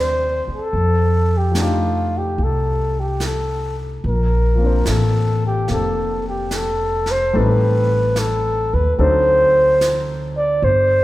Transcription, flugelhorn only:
0.00 0.47 C5 medium
0.55 1.39 A4 medium
1.38 1.64 G4 medium
1.62 2.19 F4 medium
2.17 2.45 G4 medium
2.43 3.01 A4 medium
3.00 3.23 G4 medium
3.26 3.76 A4 medium
4.07 4.91 A#4 medium
4.89 5.45 A4 medium
5.47 5.69 G4 medium
5.72 6.24 A4 medium
6.29 6.57 G4 medium
6.56 7.13 A4 medium
7.11 7.40 C5 medium
7.38 8.20 B4 medium
8.19 8.76 A4 medium
8.74 8.97 B4 medium
8.97 9.02 B4 medium
9.01 10.01 C5 medium
10.37 10.66 D5 medium
10.64 11.03 C5 medium

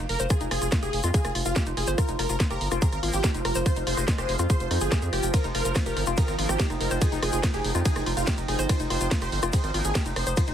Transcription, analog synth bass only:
0.09 0.17 F1 loud
0.20 0.27 F1 medium
0.41 0.48 F1 medium
0.51 0.59 F1 loud
0.62 0.69 F1 medium
0.83 0.90 F1 medium
0.93 1.01 F1 loud
1.04 1.11 F2 medium
1.25 1.32 F1 medium
1.35 1.43 F1 loud
1.46 1.53 F1 medium
1.67 1.74 F1 medium
1.77 1.84 F1 loud
1.88 1.95 G1 medium
2.09 2.16 F1 medium
2.19 2.26 F1 loud
2.29 2.37 F1 medium
2.50 2.58 F1 medium
2.61 2.68 G1 loud
2.71 2.79 F1 medium
2.92 3.00 G#1 medium
3.03 3.10 G#1 loud
3.13 3.21 G#1 loud
3.34 3.42 F1 medium
3.45 3.52 F1 loud
3.55 3.63 F1 medium
3.76 3.84 F1 medium
3.87 3.94 F1 loud
3.97 4.05 F1 medium
4.18 4.26 F1 medium
4.29 4.36 F1 loud
4.39 4.47 F2 loud
4.60 4.68 F1 medium
4.71 4.78 F2 loud
4.81 4.89 G1 loud
5.02 5.10 F2 medium
5.13 5.20 F1 loud
5.23 5.31 F1 medium
5.44 5.52 F1 medium
5.55 5.62 F1 loud
5.65 5.73 F1 medium
5.86 5.94 F1 medium
5.97 6.04 G1 loud
6.07 6.15 F1 medium
6.28 6.36 G#1 medium
6.39 6.46 G#1 loud
6.49 6.57 G#1 medium
6.70 6.78 F1 medium
6.81 6.88 F1 loud
6.91 6.98 F1 medium
7.12 7.19 F1 medium
7.22 7.30 F1 loud
7.33 7.40 F1 medium
7.54 7.61 F1 medium
7.64 7.72 F1 loud
7.75 7.82 F2 loud
7.96 8.03 F1 medium
8.06 8.14 F1 loud
8.17 8.24 F1 medium
8.38 8.45 F1 medium
8.48 8.56 F1 loud
8.59 8.66 G1 medium
8.80 8.87 F1 medium
8.90 8.98 F1 loud
9.01 9.08 F1 loud
9.22 9.29 F1 medium
9.32 9.40 G1 loud
9.43 9.50 F1 medium
9.64 9.71 G#1 medium
9.74 9.82 G#1 loud
9.85 9.92 G#1 loud
10.06 10.13 F1 medium
10.16 10.24 F1 loud
10.27 10.34 F1 medium
10.48 10.54 F1 medium

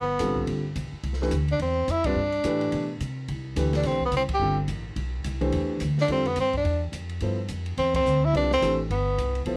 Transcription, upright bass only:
0.00 0.19 G1 medium
0.20 0.47 A1 medium
0.47 0.75 G1 medium
0.76 0.91 B1 medium
0.92 muted upright bass stroke soft
1.03 1.31 C2 medium
1.31 1.59 D2 medium
1.59 1.87 E2 medium
1.88 2.15 F2 medium
2.15 2.43 G2 medium
2.44 2.71 A2 medium
2.72 2.99 B2 medium
3.00 3.27 C3 medium
3.28 3.56 C2 medium
3.56 3.83 D2 medium
3.84 4.11 B1 medium
4.11 4.27 C2 medium
4.29 muted upright bass stroke soft
4.40 4.67 G1 medium
4.68 4.95 A1 medium
4.96 5.24 B1 medium
5.25 5.52 C2 medium
5.52 5.80 E2 medium
5.81 6.08 D2 medium
6.08 6.36 F2 medium
6.37 6.64 G2 medium
6.65 6.92 E2 medium
6.92 7.20 F2 medium
7.21 7.48 G2 medium
7.49 7.76 F2 medium
7.77 8.05 E2 medium
8.06 8.33 D2 medium
8.33 8.61 C2 medium
8.62 8.89 A1 medium
8.90 9.17 G1 medium
9.17 9.45 C2 medium
9.45 9.56 B1 medium

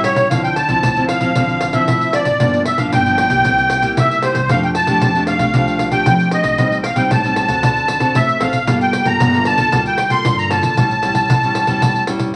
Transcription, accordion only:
0.03 0.28 C#5 medium
0.30 0.43 F5 medium
0.44 0.56 G5 medium
0.55 1.05 A5 medium
1.08 1.76 F5 medium
1.73 2.14 E5 medium
2.14 2.62 D5 medium
2.66 2.79 E5 medium
2.78 2.91 F5 medium
2.93 3.93 G5 medium
3.98 4.22 E5 medium
4.23 4.50 C5 medium
4.50 4.62 F5 medium
4.64 4.70 G5 medium
4.76 5.24 A5 medium
5.27 5.89 F5 medium
5.92 6.29 G5 medium
6.33 6.78 D#5 medium
6.82 6.97 F5 medium
6.82 6.85 G5 medium
6.97 7.11 G5 medium
7.11 8.19 A5 medium
8.15 8.42 E5 medium
8.42 8.78 F5 medium
8.82 9.08 G5 medium
9.06 9.47 A#5 medium
9.47 9.83 A5 loud
9.87 10.11 G5 medium
10.11 10.38 C6 loud
10.39 10.50 A#5 medium
10.50 12.04 A5 medium

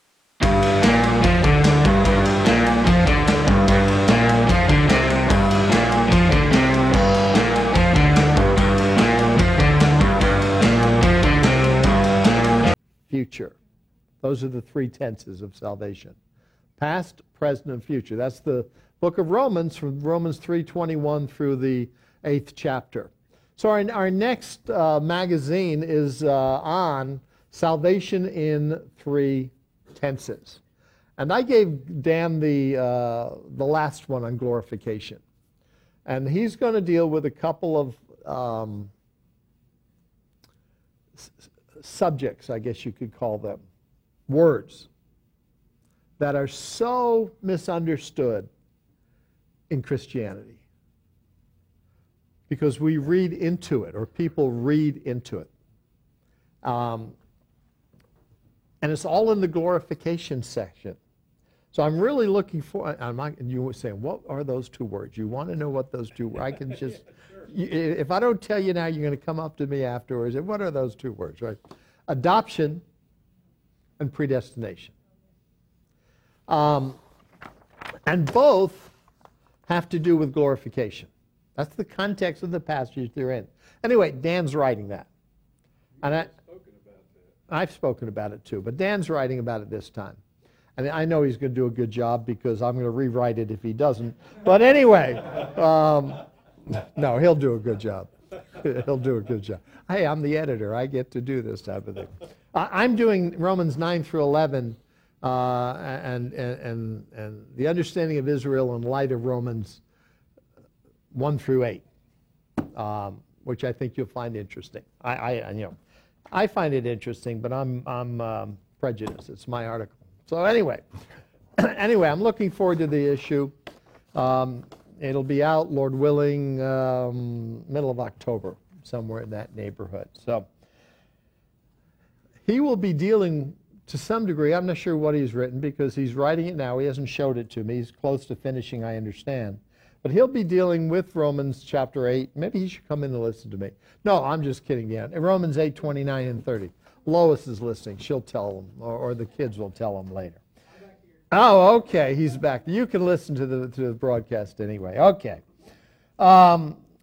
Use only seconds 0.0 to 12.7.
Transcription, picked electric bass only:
0.43 0.81 G1 medium
0.84 1.22 A#1 medium
1.25 1.43 F2 medium
1.45 1.83 D2 medium
1.86 2.04 G1 medium
2.06 2.43 G1 medium
2.48 2.84 A#1 loud
2.88 3.06 F2 medium
3.08 3.45 D2 loud
3.48 3.66 G1 medium
3.68 4.06 G1 medium
4.08 4.46 A#1 loud
4.50 4.69 F2 medium
4.70 4.89 D2 loud
4.91 5.28 C2 loud
5.31 5.69 G1 medium
5.73 6.10 A#1 loud
6.13 6.32 F2 loud
6.33 6.52 D2 medium
6.55 6.92 C2 medium
6.94 7.32 G1 medium
7.36 7.73 A#1 medium
7.76 7.95 F2 medium
7.96 8.34 D2 loud
8.38 8.57 G1 medium
8.58 8.96 G1 medium
9.00 9.37 A#1 medium
9.40 9.58 F2 loud
9.60 9.98 D2 loud
10.01 10.20 G1 medium
10.22 10.59 G1 medium
10.64 11.01 A#1 loud
11.03 11.22 F2 loud
11.24 11.42 D2 medium
11.44 11.81 C2 medium
11.85 12.22 G1 medium
12.26 12.63 A#1 medium
12.66 12.74 F2 medium

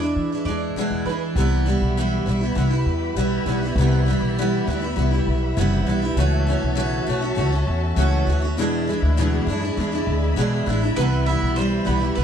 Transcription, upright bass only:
0.00 0.12 E2 medium
0.16 0.41 E3 medium
0.45 0.70 E2 medium
0.76 muted upright bass stroke soft
0.90 1.03 E2 medium
1.06 1.30 E3 medium
1.36 1.73 C2 loud
1.81 2.18 B1 medium
2.26 2.51 B1 medium
2.56 2.81 C2 loud
2.86 3.11 E2 medium
3.16 3.40 B1 medium
3.46 3.71 B1 medium
3.76 4.13 C2 loud
4.21 4.58 B1 medium
4.67 4.91 D2 medium
4.96 5.21 C2 medium
5.27 5.51 B1 medium
5.57 5.81 F#1 loud
5.87 6.11 B1 medium
6.16 6.53 C#2 loud
6.62 6.99 B1 medium
7.07 7.31 B1 medium
7.37 7.61 C#2 medium
7.67 7.91 E2 loud
7.96 8.21 C#2 loud
8.27 8.57 D2 medium
8.57 8.94 E2 loud
9.02 9.39 D2 medium
9.46 9.71 F#2 loud
9.77 10.01 E2 medium
10.07 10.31 D2 loud
10.37 10.61 B1 loud
10.67 10.91 A1 medium
10.97 11.33 C2 loud
11.42 11.78 B1 medium
11.87 12.11 B1 medium
12.17 12.23 C2 medium

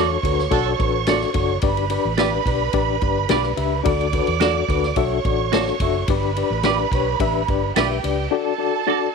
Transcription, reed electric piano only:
0.00 0.16 D4 medium
0.00 0.16 F#4 medium
0.00 0.17 A4 medium
0.00 0.17 C#5 medium
0.24 0.45 D4 medium
0.24 0.45 F#4 medium
0.24 0.45 A4 medium
0.24 0.46 B4 medium
0.51 0.72 D4 loud
0.51 0.72 F#4 loud
0.51 0.72 A4 loud
0.51 0.72 D5 loud
0.79 1.00 D4 medium
0.79 1.00 F#4 medium
0.79 1.01 A4 medium
0.79 1.01 B4 medium
1.08 1.28 D4 medium
1.08 1.28 F#4 medium
1.08 1.29 A4 medium
1.08 1.29 D5 medium
1.34 1.56 D4 medium
1.34 1.56 F#4 medium
1.34 1.56 A4 medium
1.34 1.56 D5 medium
1.63 1.84 D4 loud
1.63 1.84 G4 medium
1.63 1.84 B4 medium
1.63 1.84 D5 loud
1.90 2.12 D4 medium
1.90 2.12 G4 medium
1.90 2.12 B4 medium
1.90 2.12 D5 loud
2.19 2.40 D4 medium
2.19 2.40 G4 medium
2.19 2.40 B4 medium
2.19 2.41 D5 loud
2.46 2.68 D4 medium
2.46 2.68 G4 medium
2.46 2.68 B4 medium
2.46 2.68 D5 loud
2.74 2.95 D4 loud
2.74 2.95 G4 loud
2.74 2.95 B4 loud
2.74 2.95 D5 loud
3.02 3.23 D4 medium
3.02 3.23 G4 medium
3.02 3.24 B4 medium
3.02 3.24 D5 medium
3.29 3.51 D4 medium
3.29 3.51 G4 medium
3.29 3.51 B4 medium
3.29 3.51 D5 medium
3.57 3.78 D4 medium
3.57 3.79 G4 medium
3.57 3.79 B4 medium
3.57 3.79 E5 medium
3.84 4.06 D4 loud
3.84 4.06 F#4 medium
3.84 4.06 A4 loud
3.84 4.06 D5 loud
4.13 4.35 D4 medium
4.13 4.35 F#4 medium
4.13 4.35 A4 medium
4.13 4.35 B4 loud
4.41 4.62 D4 medium
4.41 4.63 F#4 medium
4.41 4.63 A4 medium
4.41 4.63 D5 medium
4.69 4.90 D4 medium
4.69 4.90 F#4 medium
4.69 4.90 A4 medium
4.69 4.90 B4 loud
4.97 5.18 D4 loud
4.97 5.18 F#4 loud
4.97 5.18 A4 medium
4.97 5.18 E5 loud
5.25 5.46 D4 medium
5.25 5.47 F#4 medium
5.25 5.47 A4 medium
5.25 5.47 D5 medium
5.53 5.74 D4 medium
5.53 5.74 F#4 medium
5.53 5.74 A4 medium
5.53 5.75 C#5 medium
5.81 6.02 D4 medium
5.81 6.02 F#4 medium
5.81 6.02 A4 medium
5.81 6.02 E5 loud
6.10 6.30 D4 loud
6.10 6.30 G4 loud
6.10 6.30 B4 loud
6.10 6.30 D5 loud
6.37 6.58 D4 medium
6.37 6.58 G4 medium
6.37 6.58 B4 medium
6.37 6.58 D5 loud
6.65 6.86 D4 medium
6.65 6.86 G4 medium
6.65 6.86 B4 medium
6.65 6.86 D5 medium
6.93 7.14 D4 medium
6.93 7.14 G4 medium
6.93 7.14 B4 medium
6.93 7.15 C#5 loud
7.20 7.41 D4 loud
7.20 7.41 G4 medium
7.20 7.41 B4 loud
7.20 7.42 E5 loud
7.49 7.69 D4 medium
7.49 7.70 G4 medium
7.49 7.70 B4 medium
7.49 7.70 D5 loud
7.76 7.97 D4 medium
7.76 7.97 G4 medium
7.76 7.97 B4 medium
7.76 7.98 E5 medium
8.04 8.25 D4 medium
8.04 8.25 G4 medium
8.04 8.25 B4 medium
8.04 8.25 D5 medium
8.31 8.52 D4 loud
8.31 8.52 F#4 medium
8.31 8.53 A4 loud
8.31 8.53 D5 loud
8.58 8.80 D4 medium
8.58 8.80 F#4 medium
8.58 8.80 A4 medium
8.58 8.80 D5 loud
8.87 9.08 D4 medium
8.87 9.08 F#4 medium
8.87 9.08 A4 medium
8.87 9.08 D5 loud

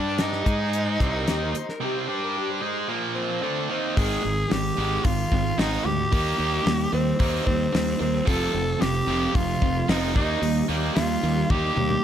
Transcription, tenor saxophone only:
0.00 0.23 D4 medium
0.21 2.09 D#4 medium
3.15 3.66 C4 medium
3.71 3.99 C4 medium
3.98 4.55 G#4 medium
4.53 5.06 G4 medium
5.05 5.60 F4 medium
5.59 5.87 D#4 medium
5.85 6.93 G4 loud
6.94 7.43 C4 medium
7.46 7.96 C4 loud
8.01 8.26 C4 medium
8.27 8.83 A4 loud
8.81 9.37 G4 loud
9.35 9.91 F4 loud
9.90 10.16 D#4 medium
10.16 10.66 D#4 medium
10.96 11.52 F4 medium
11.51 12.04 G4 loud

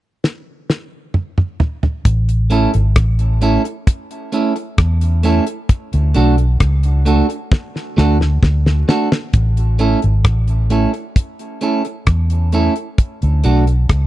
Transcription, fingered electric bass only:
2.06 2.65 A1 medium
2.75 2.94 G#1 medium
2.97 3.56 A1 medium
4.79 5.39 E2 medium
5.94 6.13 D2 medium
6.16 6.55 B1 medium
6.61 7.21 C#2 loud
7.98 8.37 D2 medium
8.43 8.83 D2 medium
9.34 9.94 A1 medium
10.04 10.23 G#1 medium
10.25 10.85 A1 medium
12.08 12.67 E2 medium
13.23 13.42 D2 medium
13.45 13.84 B1 medium
13.90 14.07 C#2 medium

